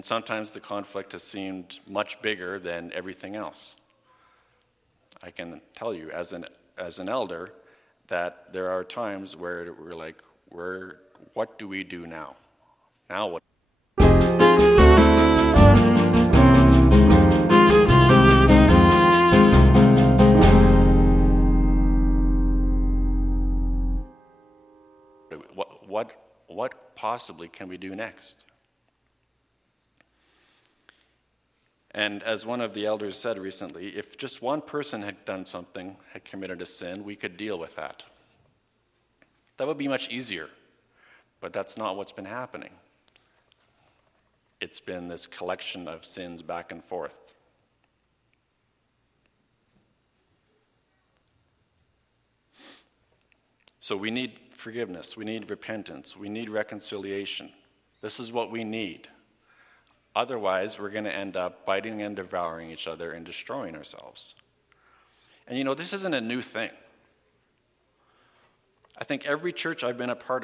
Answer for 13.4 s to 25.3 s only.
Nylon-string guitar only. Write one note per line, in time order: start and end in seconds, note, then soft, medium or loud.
14.01 14.76 F3 medium
14.01 14.25 C4 soft
14.01 14.26 D#4 soft
14.01 14.26 G#4 medium
14.40 14.65 C4 soft
14.40 14.65 D#4 soft
14.40 14.66 G#4 medium
14.78 15.54 D3 soft
14.78 14.94 A3 medium
14.78 14.94 C4 soft
14.78 14.95 F#4 medium
14.97 15.52 A3 medium
14.97 15.53 C4 medium
14.97 15.53 F#4 medium
15.56 16.31 G2 medium
15.56 15.91 F3 medium
15.56 15.92 A#3 medium
15.56 15.92 D4 medium
15.94 16.32 F3 medium
15.94 16.32 A#3 soft
15.94 16.32 D4 medium
16.33 17.09 C3 medium
16.33 16.50 E3 soft
16.33 16.50 A#3 soft
16.33 16.50 C#4 medium
16.53 16.88 E3 medium
16.53 16.89 A#3 medium
16.53 16.89 C#4 medium
16.91 17.46 D#3 medium
16.91 17.46 G#3 medium
16.91 17.47 C4 medium
17.10 17.87 F2 soft
17.49 18.05 D#3 soft
17.49 18.06 G#3 medium
17.49 18.06 C4 medium
17.89 18.67 C3 medium
18.09 18.46 D#3 medium
18.09 18.46 G#3 medium
18.09 18.46 C4 medium
18.49 18.66 D#3 medium
18.49 18.66 G#3 medium
18.49 18.66 C4 medium
18.69 19.50 F2 medium
18.69 19.10 D#3 medium
18.69 19.10 G#3 soft
18.69 19.10 C4 medium
19.32 19.71 D#3 medium
19.32 19.71 G#3 medium
19.32 19.71 C4 medium
19.53 20.39 C3 soft
19.74 20.15 D#3 medium
19.74 20.15 G#3 medium
19.74 20.15 C4 medium
20.18 20.42 D#3 medium
20.18 20.47 G#3 medium
20.18 20.51 C4 medium
20.37 23.94 F2 medium
20.43 24.00 D#3 medium
20.48 24.05 G#3 medium
20.52 24.09 C4 medium